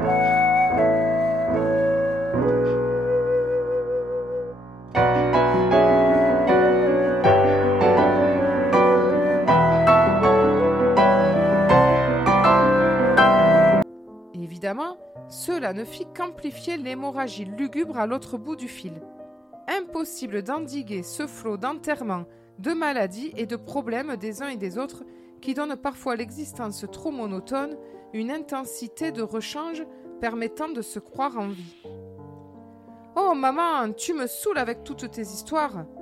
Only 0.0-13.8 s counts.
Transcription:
<<
  \new Staff \with { instrumentName = "Flute" } { \time 3/4 \key a \major \tempo 4 = 79 fis''4 e''4 cis''4 | b'2~ b'8 r8 | r4 e''4 d''8 cis''8 | b'4 d''8 cis''8 b'8 d''8 |
e''4 a'8 b'8 cis''8 d''8~ | d''8 r8 c''4 e''4 | }
  \new Staff \with { instrumentName = "Grand piano" } { \time 3/4 \key a \major <a,, b e' a' cis''>4 <a,, b e' a' cis''>4 <a,, b e' a' cis''>4 | <b,, b d' gis' b'>2. | <fis' b' d'' fis''>8 <b' e'' gis'' b''>8 <gis' cis'' e'' gis''>4 <fis' b' d'' fis''>4 | <g' cis'' e'' g''>8. <a' d'' fis'' a''>16 <b' e'' g'' b''>4 <d'' g'' b'' d'''>4 |
<b' e'' g'' b''>8 <e'' a'' cis''' e'''>8 <cis'' fis'' a'' cis'''>4 <b' e'' g'' b''>4 | <c'' fis'' a'' c'''>8. <d'' g'' b'' d'''>16 <e'' a'' c''' e'''>4 <g'' c''' e''' g'''>4 | }
  \new Staff \with { instrumentName = "Grand piano" } { \time 3/4 \key a \major r2. | r2. | b,,16 d'16 b16 fis16 d'16 cis'16 d'16 b16 fis16 b16 d'16 b16 | <g,, g,>16 d'16 b16 fis16 d'16 cis'16 d'16 b16 fis16 b16 d'16 b16 |
<e,, e,>16 e'16 b16 g16 e'16 d'16 e'16 b16 g16 e16 e'16 g16 | c,16 e'16 b16 g16 e'16 d'16 e'16 b16 g16 e16 e'16 g16 | }
>>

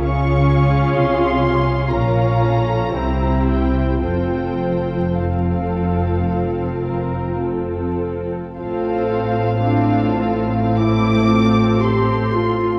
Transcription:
<<
  \new Staff \with { instrumentName = "Violin section" } { \time 4/4 \key f \major \tempo 4 = 56 des'''4 c'''4 bes''4. g''8 | g''4 f''2 r4 | f''2 d'''4 c'''4 | }
  \new Staff \with { instrumentName = "Violin section" } { \time 4/4 \key f \major << { f''2 f''4 c''4 | c''4 a'4. bes'8 a'4 | c''4 a'2. | } \\ { aes'2 bes'8 a'8 g'4 | a'4 r2. | a'4 f'4 a'2 | } >> }
  \new Staff \with { instrumentName = "Viola section" } { \time 4/4 \key f \major << { f'2 f'4 e'4 | f'4 f'2. | f'4 c'4 e'8 f'8 g'8 f'8 | } \\ { des'2 des'4 c'4 | c'4 c'2. | c'4 d'8 c'2~ c'8 | } >> }
  \new Staff \with { instrumentName = "Cello section" } { \clef bass \time 4/4 \key f \major des4 c4 bes,4 c4 | f,1 | a,1 | }
  \new Staff \with { instrumentName = "Double bass section" } { \clef bass \time 4/4 \key f \major des,4 c,4 bes,,4 c,4 | f,,1 | a,,1 | }
>>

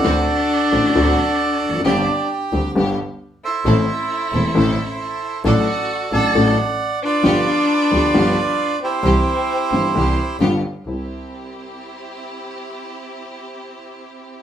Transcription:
<<
  \new Staff \with { instrumentName = "Bandoneon" } { \time 4/4 \key c \major \tempo 4 = 133 << { d''1 | d''4 r2 r8 e''8~ | e''1 | fis''4. a''4 r4 d''8~ |
d''2.~ d''8 c''8~ | c''2. r4 | r1 | r1 | } \\ { <fis' a'>1 | g'2 r4. <a' c''>8~ | <a' c''>1 | <a' d''>4. <d'' fis''>2 <f' b'>8~ |
<f' b'>2.~ <f' b'>8 <e' g'>8~ | <e' g'>2. r4 | r1 | r1 | } >> }
  \new Staff \with { instrumentName = "String section" } { \time 4/4 \key c \major <c' d' fis'>8 r4 <c' d' fis'>8 <c' d' fis'>8 r4. | <c' d' g'>8 r4 <c' d' g'>8 <b d' g'>8 r4. | <c' e' a'>8 r4 <c' e' a'>8 <c' e' a'>8 r4. | <d' fis' a'>8 r4 <d' fis' a'>8 <d' fis' a'>8 r4. |
<b f' g'>8 r4 <b f' g'>8 <b f' g'>8 r4. | <c' e' g'>8 r4 <c' e' g'>8 <c' e' g'>8 r8 <b f' g'>8 r8 | <c' e' g'>1~ | <c' e' g'>1 | }
  \new Staff \with { instrumentName = "Violin" } { \time 4/4 \key c \major d'1 | d'4 r2 r8 e'8~ | e'1 | fis'4. a'4 r4 d'8~ |
d'2.~ d'8 c'8~ | c'2. r4 | r1 | r1 | }
  \new Staff \with { instrumentName = "Upright piano" } { \clef bass \time 4/4 \key c \major <d, d a c' fis'>8 r4 <a,, a, d a c' fis'>8 <d, d a c' fis'>8 r4 r32 e,32 f,32 fis,32 | <g,, g, d g c' g'>8 r4 <d, d g c' g'>8 <g,, g, d g b g'>8 r4. | <a,, a, e a c' a'>8 r4 <e,, e, e a c' a'>8 <a,, a, e a c' a'>8 r4. | <a,, a, fis a d' a'>8 r4 <a,, a, fis a d' a'>8 <a,, a, fis a d' a'>8 r4. |
<g,, g, f b d' g'>8 r4 <d, d f b d' g'>8 <g,, g, f b d' g'>8 r4. | <c, c e g c' g'>8 r4 <g,, g, e g c' g'>8 <c, c e g c' g'>8 r8 <g,, g, d g b f'>8 r8 | <c, g c' e'>1~ | <c, g c' e'>1 | }
  \new Staff \with { instrumentName = "Double bass" } { \clef bass \time 4/4 \key c \major d,8 r4 a,,8 d,8 r4 f,,8 | g,,8 r4 d,8 g,,8 r4. | a,,8 r4 e,,8 a,,8 r4. | a,,8 r4 a,,8 a,,8 r4. |
g,,8 r4 d,8 g,,8 r4. | c,8 r4 g,,8 c,8 r8 g,,8 r8 | c,8 r2. r8 | r1 | }
>>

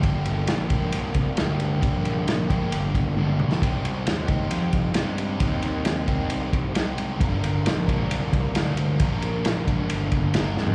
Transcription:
<<
  \new Staff \with { instrumentName = "Overdriven electric guitar" } { \time 4/4 \key g \minor \tempo 4 = 134 <g, d g bes d' g'>4. <g, d g bes d' g'>4. <g, d g bes d' g'>4 | <g, d g bes d' g'>4. <g, d g bes d' g'>4. <g, d g bes d' g'>4 | <c g c' ees' g'>4. <c g c' ees' g'>4. <c g c' ees' g'>4 | <c g c' ees' g'>4. <c g c' ees' g'>4. <c g c' ees' g'>4 |
<g, d g bes d' bes'>4. <g, d g bes d' bes'>4. <g, d g bes d' bes'>4 | <g, d g bes d' bes'>4. <g, d g bes d' bes'>4. <g, d g bes d' bes'>4 | }
  \new Staff \with { instrumentName = "Picked electric bass" } { \clef bass \time 4/4 \key g \minor g,,8 g,,8 bes,,8 bes,,8 c,8 c,8 d,8 d,8 | bes,,8 bes,,8 bes,,8 bes,,8 g,,8 g,,8 g,,8 bes,,8 | c,8 c,8 ees,8 ees,8 f,8 f,8 g,8 g,8 | ees,8 ees,8 ees,8 ees,8 c,8 c,8 c,8 c,8 |
g,,8 g,,8 bes,,8 bes,,8 c,8 c,8 d,8 d,8 | bes,,8 bes,,8 bes,,8 bes,,8 g,,8 g,,8 g,,8 f,8 | }
  \new DrumStaff \with { instrumentName = "Drums" } \drummode { \time 4/4 <bd cymr>8 cymr8 <cymr sn>8 <bd cymr>8 cymr8 <bd cymr>8 <cymr sn>8 cymr8 | <bd cymr>8 cymr8 <cymr sn>8 <bd cymr>8 cymr8 <bd cymr>8 tommh8 toml16 sn16 | <bd cymr>8 cymr8 <cymr sn>8 <bd cymr>8 cymr8 <bd cymr>8 <cymr sn>8 cymr8 | <bd cymr>8 cymr8 <cymr sn>8 <bd cymr>8 cymr8 <bd cymr>8 <cymr sn>8 cymr8 |
<bd cymr>8 cymr8 <cymr sn>8 <bd cymr>8 cymr8 <bd cymr>8 <cymr sn>8 cymr8 | <bd cymr>8 cymr8 <cymr sn>8 <bd cymr>8 cymr8 <bd cymr>8 <cymr sn>8 sn16 tomfh16 | }
>>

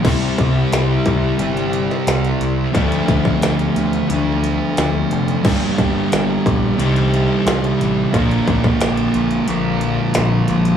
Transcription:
<<
  \new Staff \with { instrumentName = "Distorted electric guitar" } { \clef bass \time 4/4 \key c \dorian \tempo 4 = 89 <c g c' e'>1 | <d f a d'>1 | <g, d g bes d'>2 <c g c' ees'>2 | <bes, d f bes d'>1 | }
  \new Staff \with { instrumentName = "Distorted electric guitar" } { \clef bass \time 4/4 \key c \dorian <c g c'>2 <c g c'>2 | <d a d'>2 <d a d'>2 | <g, d g>2 <c g c'>2 | <bes, f bes>2 <bes, f bes>2 | }
  \new Staff \with { instrumentName = "Picked electric bass" } { \clef bass \time 4/4 \key c \dorian c,8 c,8 c,8 c,8 g,,4 c,8 c,8 | d,8 d,8 d,8 d,8 d,4 d,8 f,,8 | g,,8 g,,8 g,,8 bes,,8 c,4 c,8 a,,8 | bes,,8 bes,,8 bes,,8 bes,,8 bes,,4 bes,,8 bes,,8 | }
  \new DrumStaff \with { instrumentName = "Drums" } \drummode { \time 4/4 <cymc bd>8 <hh bd>8 <hh sn>8 <hh bd>8 hh16 hh16 hh16 sn16 <hh sn>16 hh16 hh8 | <hh bd>16 hh16 <hh bd>16 bd16 <hh sn>16 hh16 hh16 hh16 hh8 hh8 <hh sn>8 hh16 hh16 | <cymc bd>8 <hh bd>8 <hh sn>8 <hh bd>8 hh16 hh16 hh8 <hh sn>16 hh16 hh8 | <hh bd>16 hh16 <hh bd>16 bd16 <hh sn>16 hh16 hh16 hh16 hh8 hh8 <hh sn>8 hh16 hh16 | }
>>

